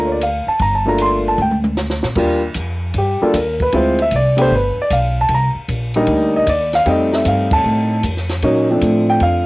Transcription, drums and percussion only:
0.21 hi-hat pedal, ride
0.59 kick, ride
0.98 hi-hat pedal, ride
1.38 mid tom
1.51 mid tom
1.64 mid tom
1.77 snare, hi-hat pedal
1.90 snare
2.03 snare
2.15 kick, crash
2.54 kick, hi-hat pedal, ride
2.94 kick, ride
3.34 kick, hi-hat pedal, ride
3.60 kick, ride
3.72 kick, ride
3.99 ride
4.11 kick, hi-hat pedal, ride
4.38 ride
4.51 kick
4.90 kick, hi-hat pedal, ride
5.28 kick, ride
5.68 kick, hi-hat pedal, ride
5.94 ride
6.07 kick, ride
6.47 kick, hi-hat pedal, ride
6.73 snare, ride
6.86 kick, ride
7.13 snare
7.25 kick, hi-hat pedal, ride
7.51 kick, ride
8.03 kick, hi-hat pedal, ride
8.17 snare
8.29 snare, ride
8.42 kick, ride
8.81 kick, hi-hat pedal, ride
9.20 kick, ride

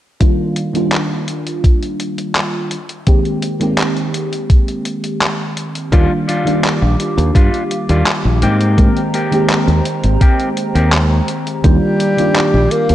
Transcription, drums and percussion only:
0.21 kick, closed hi-hat
0.56 closed hi-hat
0.75 closed hi-hat
0.92 clap, closed hi-hat
1.28 closed hi-hat
1.47 closed hi-hat
1.64 kick, closed hi-hat
1.82 closed hi-hat
2.00 closed hi-hat
2.18 closed hi-hat
2.35 clap, closed hi-hat
2.71 closed hi-hat
2.89 closed hi-hat
3.06 kick, closed hi-hat
3.25 closed hi-hat
3.42 closed hi-hat
3.61 closed hi-hat
3.78 clap, closed hi-hat
3.96 closed hi-hat
4.14 closed hi-hat
4.33 closed hi-hat
4.50 kick, closed hi-hat
4.68 closed hi-hat
4.85 closed hi-hat
5.04 closed hi-hat
5.22 clap, closed hi-hat
5.57 closed hi-hat
5.75 closed hi-hat
5.92 kick, closed hi-hat
6.29 closed hi-hat
6.47 closed hi-hat
6.65 clap, closed hi-hat
7.00 closed hi-hat
7.18 closed hi-hat
7.35 kick, closed hi-hat
7.54 closed hi-hat
7.71 closed hi-hat
7.89 closed hi-hat
8.07 clap, closed hi-hat
8.42 closed hi-hat
8.61 closed hi-hat
8.78 kick, closed hi-hat
8.97 closed hi-hat
9.14 closed hi-hat
9.32 closed hi-hat
9.50 clap, closed hi-hat
9.68 closed hi-hat
9.85 closed hi-hat
10.04 closed hi-hat
10.21 kick, closed hi-hat
10.40 closed hi-hat
10.57 closed hi-hat
10.75 closed hi-hat
10.92 clap, closed hi-hat
11.28 closed hi-hat
11.47 closed hi-hat
11.64 kick, closed hi-hat
12.00 closed hi-hat
12.18 closed hi-hat
12.36 clap, closed hi-hat
12.71 closed hi-hat
12.89 closed hi-hat

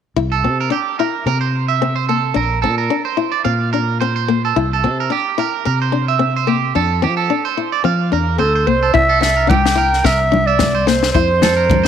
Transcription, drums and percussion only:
8.95 kick, muted conga
9.22 snare, muted conga
9.50 kick, high conga
9.66 snare
9.93 snare
10.05 kick, snare, muted conga
10.34 high conga
10.59 kick, snare, high conga
10.87 snare
11.03 snare
11.15 kick, muted conga
11.42 snare, muted conga, high conga
11.70 kick, high conga, low conga

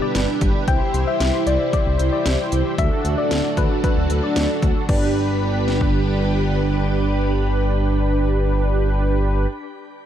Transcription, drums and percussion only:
0.15 snare, closed hi-hat
0.41 kick, closed hi-hat
0.68 kick, closed hi-hat
0.94 closed hi-hat
1.20 snare, closed hi-hat
1.47 closed hi-hat
1.73 kick, closed hi-hat
1.99 closed hi-hat
2.26 snare, closed hi-hat
2.52 closed hi-hat
2.78 kick, closed hi-hat
3.05 closed hi-hat
3.31 snare, closed hi-hat
3.57 kick, closed hi-hat
3.84 kick, closed hi-hat
4.10 closed hi-hat
4.36 snare, closed hi-hat
4.62 kick, closed hi-hat
4.89 kick, crash
5.68 snare
5.81 kick

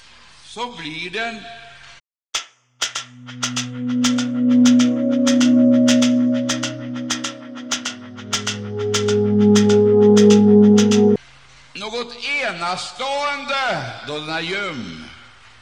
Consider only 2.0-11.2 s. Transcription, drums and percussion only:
2.34 shaker
2.82 shaker
2.95 shaker
3.43 shaker
3.57 shaker
4.04 shaker
4.18 shaker
4.66 shaker
4.79 shaker
5.27 shaker
5.41 shaker
5.88 shaker
6.02 shaker
6.49 shaker
6.63 shaker
7.10 shaker
7.24 shaker
7.72 shaker
7.85 shaker
8.33 shaker
8.47 shaker
8.94 shaker
9.08 shaker
9.56 shaker
9.69 shaker
10.17 shaker
10.30 shaker
10.78 shaker
10.91 shaker

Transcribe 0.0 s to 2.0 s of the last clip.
så blir den